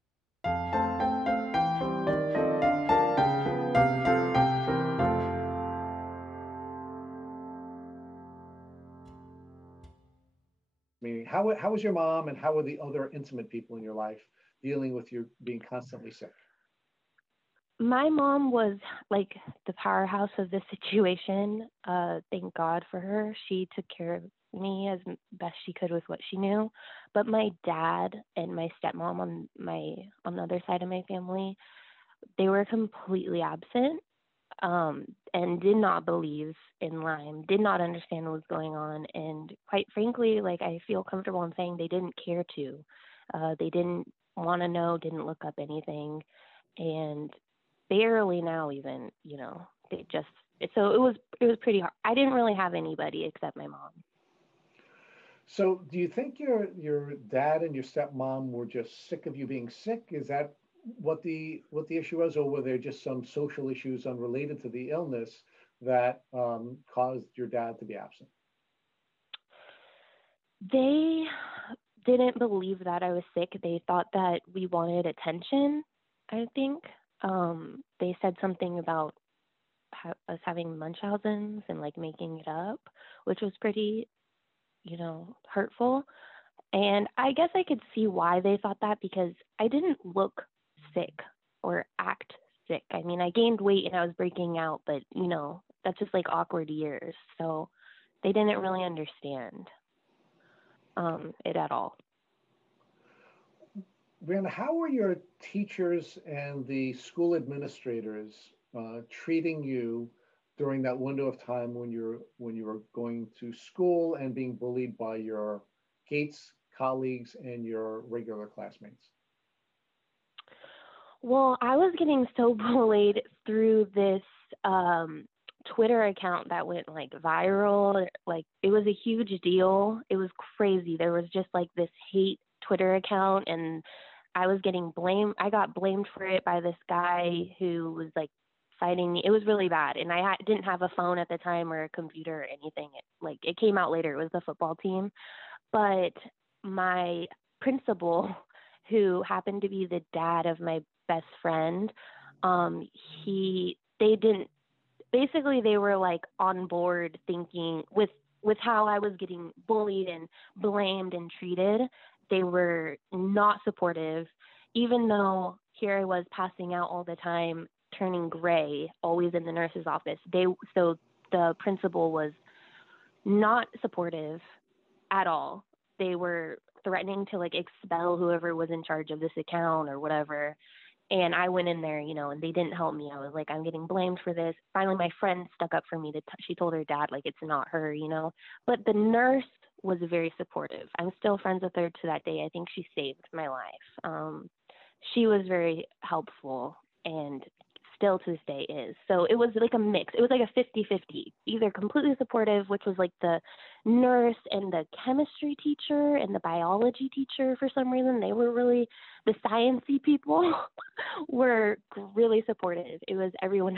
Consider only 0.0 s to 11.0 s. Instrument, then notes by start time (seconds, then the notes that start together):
grand piano
0.44 F2 F5
0.73 A3 C4 C5 A5
1.00 A3 C4 C5 G5
1.26 A3 C4 C5 F5
1.54 E3 G5
1.81 G3 C4 C5
2.07 D#3 D5
2.35 F3 C4 A4 D#5
2.62 D3 F5
2.89 F3 D4 A#4 A5
3.17 C#3 G5
3.46 F3 B3 B4
3.75 C3 F5
4.05 F3 C4 A4 F5
4.35 C3 G5
4.67 E3 C4 A#4
4.98 F2 C3 A3 C4 F4 A4 F5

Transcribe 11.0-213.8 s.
Meaning, how, how was your mom and how were the other intimate people in your life dealing with you being constantly sick? My mom was like the powerhouse of this situation. Uh, thank God for her. She took care of me as best she could with what she knew. But my dad and my stepmom on my on the other side of my family, they were completely absent um, and did not believe in Lyme, did not understand what was going on, and quite frankly, like I feel comfortable in saying they didn't care to. Uh, they didn't want to know, didn't look up anything, and barely now even, you know, they just so it was it was pretty hard. I didn't really have anybody except my mom. So, do you think your your dad and your stepmom were just sick of you being sick? Is that what the what the issue was, or were there just some social issues unrelated to the illness that um, caused your dad to be absent? They didn't believe that I was sick. They thought that we wanted attention, I think. Um, they said something about ha- us having Munchausen's and like making it up, which was pretty, you know, hurtful. And I guess I could see why they thought that because I didn't look sick or act sick. I mean, I gained weight and I was breaking out, but you know, that's just like awkward years. So they didn't really understand um, it at all. Brianna, how were your teachers and the school administrators uh, treating you during that window of time when you're when you were going to school and being bullied by your Gates colleagues and your regular classmates? Well, I was getting so bullied through this um, Twitter account that went like viral. Like it was a huge deal. It was crazy. There was just like this hate Twitter account and I was getting blamed. I got blamed for it by this guy who was like fighting me. It was really bad. And I ha- didn't have a phone at the time or a computer or anything. It, like it came out later. It was the football team. But my principal, who happened to be the dad of my best friend, um, he, they didn't, basically they were like on board thinking with, with how I was getting bullied and blamed and treated they were not supportive, even though here I was passing out all the time, turning gray, always in the nurse's office. They so the principal was not supportive at all. They were threatening to like expel whoever was in charge of this account or whatever. And I went in there, you know, and they didn't help me. I was like, I'm getting blamed for this. Finally, my friend stuck up for me. To t- she told her dad, like, it's not her, you know. But the nurse was very supportive. I'm still friends with her to that day. I think she saved my life. Um, she was very helpful and still to this day is. So it was like a mix. It was like a 50 50, either completely supportive, which was like the nurse and the chemistry teacher and the biology teacher for some reason. They were really, the sciencey people were really supportive. It was everyone